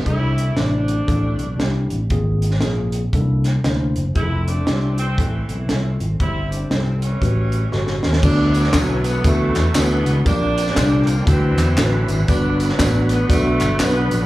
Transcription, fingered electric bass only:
X:1
M:4/4
L:1/8
Q:"Swing" 1/4=118
K:C
V:1 name="Fingered electric bass" clef=bass
C,,2 A,,,2 A,,, B,,, C,, A,,, | _A,,,2 _B,,,2 C,,2 D,, ^F,,, | F,,,2 C,,2 A,,, B,,, C,, _A,,, | G,,,2 C,,2 A,,,2 G,,, _E,, |
[K:D] D,,2 B,,,2 D,, E,, D,, C,, | _B,,,2 =C,,2 D,, E,, A,,, ^G,,, | G,,,2 A,,,2 B,,, G,,, B,,, _B,,, |]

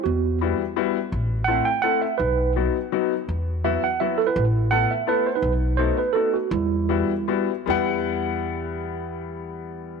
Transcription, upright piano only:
X:1
M:3/4
L:1/8
Q:"Swing" 1/4=166
K:Em
V:1 name="Upright piano"
z2 [G,B,EF] z [G,B,EF] z | z2 [A,CEA] z [A,CEA] z | z2 [F,B,^DF] z [F,B,DF] z | z2 [F,B,EF] z [F,B,EF] z |
z2 [A,B,EA] z [A,B,EA] z | z2 [A,B,^DF] z [A,B,DF] z | z2 [G,B,EF] z [G,B,EF] z | [G,B,Ef]6- |
[G,B,Ef]6 |]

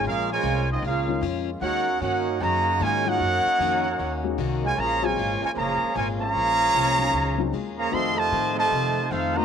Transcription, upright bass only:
X:1
M:4/4
L:1/8
Q:"Swing" 1/4=152
K:Bbm
V:1 name="Upright bass" clef=bass
B,,,2 C,,2 D,,2 F,,2 | E,,2 =G,,2 _G,,2 A,,2 | G,, z F,,2 E,,2 C,,2 | B,,,2 A,,, z G,,, z A,,,2 |
B,,,2 C,,2 D,,2 E,,2 | F,,2 =A,,2 C,2 F,,2 |]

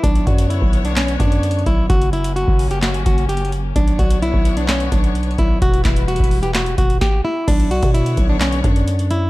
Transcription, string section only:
X:1
M:4/4
L:1/8
Q:1/4=129
K:Bm
V:1 name="String section"
[D,B,c]8 | [F,^A,C]8 | [D,B,c]8 | [E,G,EB]6 z2 |
[D,B,c]8 |]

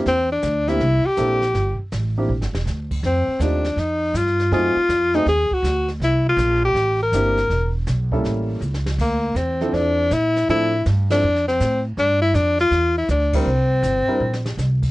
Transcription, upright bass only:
X:1
M:4/4
L:1/8
Q:"Swing" 1/4=161
K:Cmix
V:1 name="Upright bass" clef=bass
E,,2 D,,2 C,, z B,,,2 | G,,, z A,,,2 (3B,,, G,,, E,,, D,,2 | F,, z _E,,2 F,,2 G,,2 | ^F,, z =F,,2 ^D,, z =D,,2 |
C,,2 B,,,2 A,,,2 G,,,2 | E,,,2 =B,,,2 A,,,2 ^C,,2 | D,,2 E,,2 F,,2 B,,2 | A,,2 G,,2 F,,2 A,,2 |
G,,2 F,,2 E,,2 D,,2 | C,,2 G,,, z B,,,2 C,,2 |]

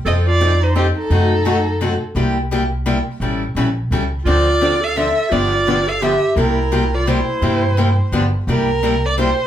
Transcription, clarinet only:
X:1
M:3/4
L:1/8
Q:"Swing" 1/4=171
K:Cmix
V:1 name="Clarinet"
A F2 _E C E- | _E4- E z | z6 | z6 |
F3 A A2 | F3 A G2 | E3 F E2- | E4 z2 |
z6 |]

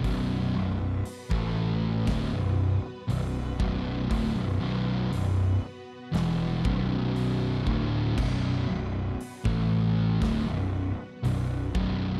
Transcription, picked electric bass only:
X:1
M:4/4
L:1/16
Q:1/4=59
K:Bm
V:1 name="Picked electric bass" clef=bass
B,,,,2 B,,,,2 z A,,,3 D,,, B,,,,2 z B,,,,2 B,,,,2 | D,,, B,,,, B,,,,2 B,,,,2 z2 E,,,2 B,,,,4 D,,,2 | B,,,,2 B,,,,2 z A,,,3 D,,, B,,,,2 z B,,,,2 B,,,,2 |]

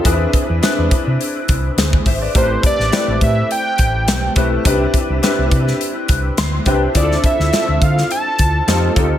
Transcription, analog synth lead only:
X:1
M:4/4
L:1/8
Q:"Swing 16ths" 1/4=104
K:Ddor
V:1 name="Analog synth lead"
z8 | c d2 e g3 z | z8 | d e2 f a3 z |]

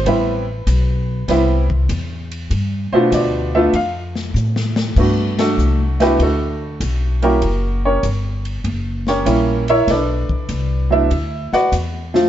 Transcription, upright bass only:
X:1
M:4/4
L:1/8
Q:"Swing" 1/4=98
K:Gmix
V:1 name="Upright bass" clef=bass
A,,,2 B,,,2 C,,2 E,,2 | G,, z D,,2 F,,2 A,,2 | [K:G] G,,2 C,,2 D,,2 B,,,2 | F,,,2 G,,,2 F,,,2 ^A,,,2 |
B,,, z C,,2 D,, z E,,2 |]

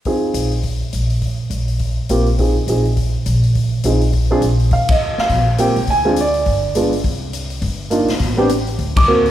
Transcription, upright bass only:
X:1
M:4/4
L:1/8
Q:"Swing" 1/4=206
K:Bbmix
V:1 name="Upright bass" clef=bass
z2 B,,,3 z B,,,2- | B,,, z B,,,3 z B,,,2- | B,,, z B,,,3 z B,,,2- | B,,, z B,,,3 z B,,,2 |
E,,3 z B,,,3 C,, | D,,4 G,,,4 | C,,4 G,,,3 z | =A,,,4 D,,4 |]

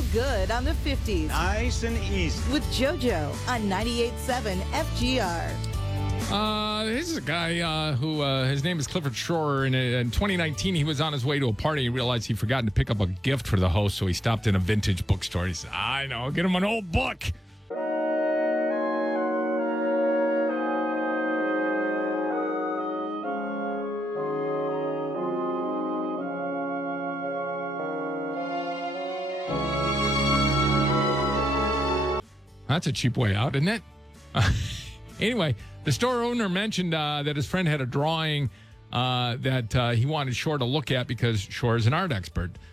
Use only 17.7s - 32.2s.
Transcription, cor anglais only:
X:1
M:3/4
L:1/8
Q:1/4=65
K:Db
V:1 name="Cor anglais"
g2 a g f2 | e e3 g e | f z e2 e2 | f4- f z |
[K:C#m] c6 |]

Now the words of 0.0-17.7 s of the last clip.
Feel good on the 50s Nice and easy. with JoJo on 98.7 FGR. Uh, this is a guy uh, who uh, his name is Clifford Shore. And in 2019, he was on his way to a party. He realized he'd forgotten to pick up a gift for the host, so he stopped in a vintage bookstore. He said, "I know, get him an old book."